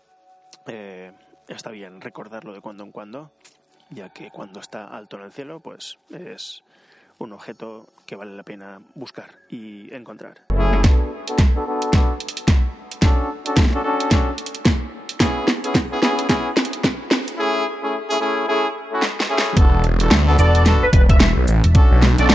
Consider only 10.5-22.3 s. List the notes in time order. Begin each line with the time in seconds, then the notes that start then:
Already playing: F#1
10.56 A3 C#4 E4 G#4
10.73 snare
10.84 B3 D4 F#4 A4, kick, snare, closed hi-hat
11.28 B3 D4 F#4 A4, closed hi-hat
11.38 kick, snare, closed hi-hat
11.55 B3 D4 F#4 A4
11.66 B3 D4 F#4 A4
11.82 closed hi-hat
11.93 B3 D4 F#4 A4, kick, snare, closed hi-hat
12.20 closed hi-hat
12.28 closed hi-hat
12.37 closed hi-hat
12.48 kick, snare, closed hi-hat
12.91 closed hi-hat
13.02 C#4 D4 F#4 A4, kick, snare, closed hi-hat
13.46 C#4 D4 F#4 A4, closed hi-hat
13.57 kick, snare, closed hi-hat
13.59 snare
13.62 snare
13.65 snare
13.70 C#4 D4 F#4 A4, snare
13.84 C#4 D4 F#4 A4
14.00 closed hi-hat
14.11 C#4 D4 F#4 A4, kick, snare, closed hi-hat
14.38 closed hi-hat
14.46 closed hi-hat
14.55 closed hi-hat
14.65 kick, snare, closed hi-hat
15.09 closed hi-hat
15.20 B3 C#4 E4 G#4, kick, snare, closed hi-hat
15.48 snare
15.64 B3 C#4 E4 G#4, closed hi-hat
15.75 kick, snare, closed hi-hat
15.91 B3 C#4 E4 G#4
16.02 B3 C#4 E4 G#4, snare
16.19 closed hi-hat
16.29 B3 C#4 E4 G#4, kick, snare, closed hi-hat
16.57 snare, closed hi-hat
16.65 closed hi-hat
16.73 closed hi-hat
16.84 kick, snare
17.11 snare
17.28 closed hi-hat
17.38 A3 C#4 E4 G#4
17.82 A3 C#4 E4 G#4
18.09 A3 C#4 E4 G#4
18.20 A3 C#4 E4 G#4
18.47 A3 C#4 E4 G#4
18.91 A3 C#4 E4 F#4
19.02 snare
19.20 snare
19.29 A3 C#4 E4 G#4
19.38 snare
19.57 E1 B3 D4 F#4 A4, kick, closed hi-hat
19.84 closed hi-hat
20.00 B3 D4 F#4 A4, closed hi-hat
20.11 D2, snare, closed hi-hat
20.27 B3 D4 F#4 A4
20.38 E1 B3 D4 F#4 A4 D5, closed hi-hat, shaker
20.55 closed hi-hat
20.65 B3 D4 F#4 A4, snare, closed hi-hat
20.83 B4
20.93 E1 B4, kick, closed hi-hat
21.09 E5, kick, closed hi-hat
21.20 E5, snare, closed hi-hat
21.37 B1
21.48 A1, shaker
21.64 E1, closed hi-hat
21.74 C#4 D4 F#4 A4, kick, closed hi-hat
21.91 B1
22.02 snare, closed hi-hat
22.18 B1 C#4 D4 F#4 A4 D5, closed hi-hat
22.30 D5, snare, closed hi-hat